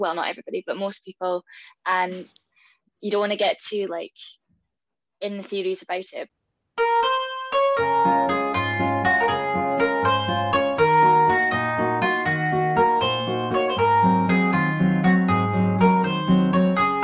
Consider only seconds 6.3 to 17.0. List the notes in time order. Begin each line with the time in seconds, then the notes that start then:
6.78 A#4
7.03 C5
7.52 C#5
7.77 C#3 A#4
8.04 G#3 C#4 F4
8.28 G#3 C#4 F4 G#4
8.54 G#2 F4
8.79 G#3 C#4 F4
9.03 G#3 C#4 F4 F#4
9.20 A#4
9.28 C#3 G#4
9.54 G#3 C#4 F4
9.77 G#3 C#4 F4 A#4
10.01 G#2 C5
10.27 G#3 C#4 F4
10.53 G#3 C#4 F4 C#5
10.78 D#3 A#4
11.02 A#3 D#4 F#4
11.27 A#3 D#4 F#4
11.51 A#2 D#4
11.77 A#3 D#4 F#4
12.01 A#3 D#4 F4 F#4
12.25 D#3 F#4
12.51 A#3 D#4 F#4
12.76 A#3 D#4 F#4 A#4
13.01 A#2 C5
13.27 A#3 D#4 F#4
13.50 A#3 D#4 F#4 C#5
13.69 C5
13.76 G#2 A#4
14.02 F#3 G#3 C4
14.28 F#3 G#3 C4 G#4
14.53 D#3 F4
14.79 F#3 G#3 C4
15.03 F#3 G#3 C4 F#4
15.28 G#2 G#4
15.53 F#3 G#3 C4
15.78 F#3 G#3 C4 A#4
16.03 D#3 C5
16.27 F#3 G#3 C4
16.52 F#3 G#3 C4 C#5
16.76 C#3 G#4